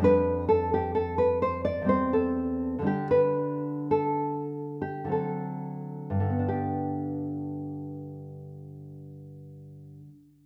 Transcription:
0.00 1.81 F2 medium
0.00 1.83 G3 medium
0.00 1.84 D4 medium
0.04 0.48 B4 loud
0.49 0.72 A4 loud
0.74 0.94 G4 loud
0.95 1.18 A4 loud
1.18 1.42 B4 loud
1.42 1.64 C5 loud
1.65 1.88 D5 loud
1.81 2.80 E2 medium
1.81 2.81 G3 medium
1.86 2.78 C4 medium
1.86 2.13 C5 loud
2.13 2.84 A4 loud
2.79 5.03 D3 medium
2.79 5.06 G3 medium
2.84 5.07 D4 medium
2.84 3.10 G4 loud
3.11 3.89 B4 loud
3.91 4.76 A4 medium
4.82 5.11 G4 medium
5.05 6.19 D3 medium
5.05 6.42 F#3 medium
5.09 6.39 C4 medium
5.09 6.44 A4 medium
6.10 9.99 G2 medium
6.20 10.09 D3 medium
6.29 10.18 B3 medium
6.39 10.28 D4 medium
6.48 10.37 G4 medium

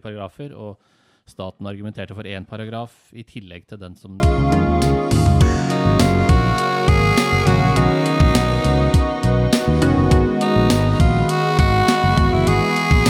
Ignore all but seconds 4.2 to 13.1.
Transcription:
4.20 4.52 D#3 medium
4.20 4.52 G#3 medium
4.20 4.53 C#4 medium
4.20 4.53 F4 medium
4.20 4.82 F4 loud
4.20 5.39 G#4 medium
4.20 5.37 D#5 medium
4.20 5.37 F5 medium
4.20 5.39 C#6 medium
4.20 kick medium
4.20 closed hi-hat medium
4.38 4.49 C#2 medium
4.52 4.64 F2 medium
4.52 5.14 D#3 medium
4.52 5.14 G#3 medium
4.52 5.14 C#4 medium
4.52 5.14 F4 medium
4.52 closed hi-hat medium
4.67 4.78 D#2 loud
4.82 4.93 C#2 medium
4.82 snare medium
4.82 closed hi-hat medium
4.82 tambourine medium
5.11 5.23 D#2 medium
5.11 mid tom medium
5.11 open hi-hat medium
5.26 5.37 C#2 medium
5.26 floor tom medium
5.40 5.52 F#1 loud
5.40 6.23 C#3 medium
5.40 6.23 F#3 medium
5.40 6.23 A#3 medium
5.40 6.23 F#4 medium
5.40 7.74 A#4 medium
5.40 7.74 C#5 medium
5.40 10.08 F#5 medium
5.40 10.08 C#6 medium
5.40 kick loud
5.40 closed hi-hat medium
5.40 crash loud
5.70 6.02 D#4 medium
5.70 closed hi-hat medium
5.85 5.96 G#1 medium
5.99 6.22 F#1 medium
5.99 6.31 F4 loud
5.99 snare loud
5.99 closed hi-hat loud
5.99 tambourine medium
6.29 6.51 A#1 medium
6.29 6.90 F#4 loud
6.29 kick medium
6.29 closed hi-hat medium
6.58 closed hi-hat medium
6.88 7.10 G#1 medium
6.88 7.48 G#4 loud
6.88 kick loud
6.88 closed hi-hat medium
7.17 snare loud
7.17 closed hi-hat medium
7.17 tambourine medium
7.32 7.43 F#1 medium
7.46 7.58 G#1 medium
7.46 7.67 C#3 medium
7.46 7.67 F#3 medium
7.46 7.67 A#3 medium
7.46 7.78 F#4 loud
7.46 7.68 F#4 medium
7.46 closed hi-hat medium
7.62 7.73 A#1 medium
7.76 7.87 B1 loud
7.76 8.58 D#3 medium
7.76 8.58 B3 medium
7.76 8.58 C#4 medium
7.76 9.53 D#4 loud
7.76 8.58 F#4 medium
7.76 10.09 B4 medium
7.76 12.13 D#5 medium
7.76 closed hi-hat loud
8.06 closed hi-hat medium
8.20 8.31 A#1 medium
8.20 kick loud
8.35 8.57 B1 loud
8.35 snare loud
8.35 closed hi-hat loud
8.35 tambourine medium
8.64 8.87 C#2 medium
8.64 closed hi-hat medium
8.94 kick medium
8.94 closed hi-hat medium
9.23 9.46 B1 medium
9.23 closed hi-hat medium
9.53 snare loud
9.53 closed hi-hat medium
9.53 tambourine medium
9.68 9.79 D#2 medium
9.81 9.93 F1 medium
9.81 10.02 D#3 medium
9.81 10.02 B3 medium
9.81 10.03 C#4 medium
9.81 10.03 F#4 medium
9.81 closed hi-hat medium
9.97 10.08 F#1 medium
10.11 10.23 G#1 loud
10.11 10.93 D#3 medium
10.11 10.93 G#3 medium
10.11 10.93 B3 medium
10.11 10.94 F#4 loud
10.11 13.09 G#4 medium
10.11 13.09 F#5 medium
10.11 13.09 B5 medium
10.11 kick loud
10.11 closed hi-hat medium
10.41 10.96 D#4 medium
10.41 closed hi-hat medium
10.56 10.67 A#1 medium
10.70 10.93 G#1 medium
10.70 snare loud
10.70 closed hi-hat loud
10.70 tambourine medium
11.00 11.22 A#1 medium
11.00 11.32 F4 medium
11.00 kick medium
11.00 closed hi-hat medium
11.29 11.59 F#4 loud
11.29 closed hi-hat medium
11.59 11.81 G#1 medium
11.59 12.35 F#4 loud
11.59 kick medium
11.59 closed hi-hat medium
11.88 snare loud
11.88 closed hi-hat loud
11.88 tambourine medium
12.03 12.14 F#1 medium
12.17 12.28 G#1 medium
12.17 13.09 E3 medium
12.17 13.09 G#3 medium
12.17 13.09 B3 medium
12.17 13.09 F#4 medium
12.17 13.09 E5 medium
12.17 kick loud
12.17 closed hi-hat medium
12.33 12.44 F#1 medium
12.33 12.49 E4 medium
12.47 12.58 G#1 loud
12.47 13.09 G#4 loud
12.47 closed hi-hat medium
12.76 closed hi-hat medium
12.91 13.02 A#1 medium
12.91 kick loud
13.06 snare loud
13.06 closed hi-hat loud
13.06 tambourine medium

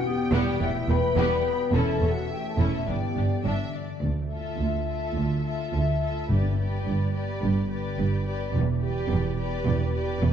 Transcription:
0.00 0.59 E2 medium
0.00 0.78 B2 medium
0.00 0.97 B3 medium
0.00 1.76 B4 soft
0.00 0.74 F5 soft
0.00 1.69 G5 medium
0.00 0.60 G5 medium
0.04 0.35 B3 medium
0.04 0.40 G4 medium
0.04 0.62 G4 medium
0.22 1.35 D5 medium
0.32 0.40 E1 medium
0.32 0.40 E2 medium
0.32 0.62 G3 medium
0.32 0.59 B3 medium
0.32 0.59 G4 medium
0.41 1.16 G4 medium
0.60 0.69 E1 medium
0.60 0.68 E2 medium
0.60 1.72 E2 medium
0.60 1.17 A3 medium
0.60 0.69 B3 medium
0.60 0.89 E4 medium
0.60 0.69 D5 medium
0.60 0.89 E5 medium
0.80 1.76 B2 medium
0.89 0.97 E1 medium
0.89 0.97 E2 medium
0.89 0.98 B3 medium
0.89 0.97 B4 medium
0.89 1.74 B4 loud
0.89 1.74 B5 medium
0.98 1.76 B3 medium
1.16 1.25 E1 medium
1.16 1.24 E2 medium
1.16 1.47 G3 medium
1.16 1.44 B3 medium
1.16 1.43 G4 medium
1.36 1.76 D5 medium
1.45 1.75 B3 medium
1.55 1.76 G4 soft
1.72 1.81 E1 medium
1.72 1.80 E2 medium
1.72 2.90 E2 medium
1.72 2.10 C#4 medium
1.72 2.01 C#4 medium
1.72 2.00 E4 medium
1.72 2.12 A4 loud
1.72 2.86 E5 medium
1.72 2.12 A5 medium
1.92 2.90 E3 soft
2.01 2.09 E1 soft
2.01 2.09 E2 soft
2.01 2.11 C#4 soft
2.01 2.10 C#5 soft
2.11 2.90 C#4 soft
2.11 2.31 F#4 medium
2.11 2.30 F#5 medium
2.31 2.91 A3 medium
2.31 2.67 E4 soft
2.31 2.50 G4 medium
2.31 2.49 G5 medium
2.50 2.67 A4 medium
2.50 2.90 C#5 soft
2.50 2.68 A5 medium
2.58 2.67 E1 medium
2.58 2.66 E2 medium
2.58 2.86 C#4 soft
2.58 2.85 E4 soft
2.68 2.90 E4 soft
2.68 2.77 A4 medium
2.68 2.88 A5 soft
2.86 2.96 G1 soft
2.86 2.94 G2 soft
2.86 4.05 G2 soft
2.86 3.75 B3 soft
2.86 2.96 D4 soft
2.86 3.44 G4 medium
2.86 2.94 B4 soft
2.86 3.40 D5 soft
2.86 3.45 G5 soft
3.07 4.02 D3 soft
3.15 3.25 G1 soft
3.15 3.23 G2 soft
3.15 3.25 D4 soft
3.15 3.24 G4 soft
3.26 4.05 B3 soft
3.44 3.54 G1 soft
3.44 3.52 G2 medium
3.44 3.72 D4 soft
3.44 3.82 D4 soft
3.44 3.73 D4 soft
3.44 3.72 E5 medium
3.64 6.85 D5 soft
3.74 4.03 D5 soft
3.84 5.16 D4 soft
4.03 4.51 D2 soft
4.03 6.32 D3 soft
4.03 4.84 D3 soft
4.21 4.97 A3 soft
4.31 4.88 F4 soft
4.31 4.86 A4 soft
4.31 4.87 E5 soft
4.40 4.78 F4 soft
4.59 5.07 D2 soft
4.59 5.73 E5 soft
4.79 5.53 F4 soft
4.87 5.43 F4 soft
4.87 5.43 A4 soft
4.87 5.44 E5 soft
4.98 5.35 A3 soft
5.16 5.64 D2 soft
5.16 9.07 D4 soft
5.36 6.10 A3 soft
5.45 6.00 F4 soft
5.45 6.00 A4 soft
5.45 6.01 E5 soft
5.55 5.91 F4 soft
5.72 6.20 D2 medium
5.72 6.21 D2 soft
5.72 6.32 E5 soft
5.93 6.32 F4 soft
6.01 6.29 F4 soft
6.01 6.29 A4 soft
6.01 6.30 E5 soft
6.11 6.32 A3 soft
6.29 6.77 G1 soft
6.29 6.76 G2 medium
6.29 7.10 G2 soft
6.29 8.57 G2 soft
6.29 6.58 G4 soft
6.29 6.56 B4 soft
6.29 6.59 D5 soft
6.49 7.23 B3 soft
6.58 7.14 G4 soft
6.58 7.13 B4 soft
6.58 7.13 D5 soft
6.67 7.03 G4 soft
6.86 7.33 G1 soft
6.86 7.33 G2 medium
6.86 7.97 D5 soft
7.05 7.79 G4 soft
7.14 7.69 G4 soft
7.14 7.69 B4 soft
7.14 7.69 D5 soft
7.24 7.60 B3 soft
7.42 7.90 G1 medium
7.42 7.90 G2 medium
7.42 8.57 D3 soft
7.61 8.35 B3 soft
7.70 8.26 G4 soft
7.70 8.26 B4 soft
7.70 8.26 D5 soft
7.80 8.16 G4 soft
7.98 8.46 G1 medium
7.98 8.45 G2 medium
7.98 9.09 D5 soft
8.17 8.91 G4 soft
8.27 8.54 G4 soft
8.27 8.55 B4 soft
8.27 8.54 D5 soft
8.36 8.71 B3 soft
8.54 9.01 E1 medium
8.54 9.01 E2 medium
8.54 10.32 E2 medium
8.73 9.47 B3 soft
8.83 9.38 G4 medium
8.83 9.37 B4 soft
8.83 9.36 D5 soft
8.92 9.28 G4 soft
9.10 9.57 E1 medium
9.10 9.57 E2 medium
9.10 10.22 D5 soft
9.29 10.03 G4 soft
9.37 9.94 G4 soft
9.37 9.93 B4 medium
9.37 9.93 D5 medium
9.48 9.84 B3 soft
9.66 10.13 E1 medium
9.66 10.13 E2 medium
9.66 10.32 B2 soft
9.85 10.32 B3 soft
9.94 10.32 G4 soft
9.94 10.32 B4 soft
9.94 10.32 D5 medium
10.04 10.32 G4 soft
10.22 10.32 E1 medium
10.22 10.32 E2 medium
10.22 10.32 D5 soft

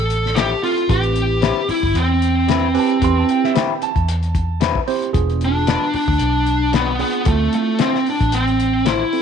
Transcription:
0.00 0.53 A1 medium
0.00 0.38 A4 loud
0.10 closed hi-hat medium
0.26 snare soft
0.35 0.53 F3 medium
0.35 0.53 C4 medium
0.35 0.53 E4 medium
0.35 0.63 G4 loud
0.35 0.54 A4 medium
0.35 snare loud
0.35 closed hi-hat medium
0.63 0.85 C4 medium
0.63 0.86 E4 medium
0.63 0.88 F4 medium
0.63 0.86 F4 medium
0.63 0.86 A4 medium
0.63 open hi-hat medium
0.78 closed hi-hat soft
0.89 1.51 A1 medium
0.89 1.78 C4 medium
0.89 1.78 E4 medium
0.89 1.70 G4 loud
0.89 1.78 G4 medium
0.89 1.78 B4 medium
0.89 kick loud
0.89 closed hi-hat medium
1.03 closed hi-hat soft
1.16 closed hi-hat medium
1.42 1.59 G3 medium
1.42 1.59 C4 medium
1.42 1.60 E4 medium
1.42 1.60 B4 medium
1.42 snare loud
1.42 closed hi-hat medium
1.69 1.97 E4 medium
1.69 muted fingered electric bass stroke soft
1.69 open hi-hat medium
1.83 1.93 G1 medium
1.83 kick medium
1.94 2.76 E2 medium
1.94 3.51 C4 medium
1.94 closed hi-hat medium
2.22 closed hi-hat medium
2.48 2.65 G3 medium
2.48 2.66 C4 medium
2.48 2.66 E4 medium
2.48 2.66 B4 medium
2.48 snare loud
2.48 closed hi-hat medium
2.74 2.97 C4 medium
2.74 2.97 E4 medium
2.74 2.97 G4 medium
2.74 2.97 B4 medium
2.74 2.77 G#5 medium
2.74 open hi-hat medium
2.78 3.03 A5 medium
2.90 closed hi-hat soft
3.01 3.22 E2 loud
3.01 3.90 C4 medium
3.01 3.90 E4 medium
3.01 3.90 G4 medium
3.01 3.90 B4 medium
3.01 3.16 C6 medium
3.01 kick loud
3.01 closed hi-hat medium
3.19 3.29 A5 medium
3.29 3.43 G5 medium
3.29 closed hi-hat medium
3.44 3.55 E5 medium
3.44 snare soft
3.54 3.71 G3 medium
3.54 3.71 C4 medium
3.54 3.72 E4 medium
3.54 3.72 B4 medium
3.54 3.82 G5 medium
3.54 snare loud
3.54 closed hi-hat medium
3.82 4.85 A5 loud
3.82 closed hi-hat medium
3.96 4.78 E2 medium
3.96 kick medium
3.96 closed hi-hat soft
4.08 closed hi-hat medium
4.23 closed hi-hat soft
4.35 kick medium
4.35 closed hi-hat medium
4.61 4.78 G3 medium
4.61 4.78 C4 medium
4.61 4.78 E4 medium
4.61 4.79 B4 medium
4.61 snare medium
4.61 closed hi-hat medium
4.75 kick medium
4.88 5.10 C4 medium
4.88 5.10 E4 medium
4.88 5.10 G4 medium
4.88 5.10 C5 medium
4.88 open hi-hat medium
5.02 closed hi-hat soft
5.13 5.75 E1 medium
5.13 6.02 B3 medium
5.13 6.02 D4 medium
5.13 6.02 F4 medium
5.13 6.02 G#4 medium
5.13 kick loud
5.13 closed hi-hat medium
5.29 closed hi-hat soft
5.41 5.94 D4 medium
5.41 closed hi-hat medium
5.67 5.84 G#3 medium
5.67 5.84 D4 medium
5.67 5.85 F4 medium
5.67 5.85 B4 medium
5.67 snare loud
5.67 closed hi-hat medium
5.94 6.70 D4 medium
5.94 muted fingered electric bass stroke soft
5.94 open hi-hat medium
6.08 6.17 D2 medium
6.08 kick medium
6.19 7.02 B1 medium
6.19 closed hi-hat medium
6.46 closed hi-hat medium
6.73 6.90 G#3 medium
6.73 7.00 B3 medium
6.73 6.90 D4 medium
6.73 6.90 F4 medium
6.73 6.91 B4 medium
6.73 snare medium
6.73 closed hi-hat medium
6.99 7.22 B3 medium
6.99 7.27 B3 medium
6.99 7.22 D4 medium
6.99 7.22 F4 medium
6.99 7.22 G#4 medium
6.99 open hi-hat medium
7.13 closed hi-hat soft
7.25 7.47 D2 loud
7.25 7.54 A3 medium
7.25 8.14 C4 medium
7.25 8.14 E4 medium
7.25 8.14 F4 medium
7.25 8.14 A4 medium
7.25 kick loud
7.25 closed hi-hat medium
7.53 7.81 A3 medium
7.53 closed hi-hat medium
7.79 7.96 A3 medium
7.79 8.06 C4 medium
7.79 7.96 E4 medium
7.79 7.97 F4 medium
7.79 7.97 C5 medium
7.79 snare loud
7.79 closed hi-hat medium
7.95 snare soft
8.06 8.33 D4 medium
8.06 open hi-hat medium
8.21 9.02 A1 medium
8.21 kick medium
8.21 closed hi-hat soft
8.32 8.88 C4 medium
8.32 closed hi-hat medium
8.47 closed hi-hat soft
8.60 closed hi-hat medium
8.85 9.02 A3 medium
8.85 9.03 E4 medium
8.85 9.22 E4 medium
8.85 9.03 F4 medium
8.85 9.03 C5 medium
8.85 snare loud
8.85 closed hi-hat medium
9.13 9.22 C4 medium
9.13 9.22 E4 medium
9.13 9.22 F4 medium
9.13 9.22 A4 medium
9.13 open hi-hat medium

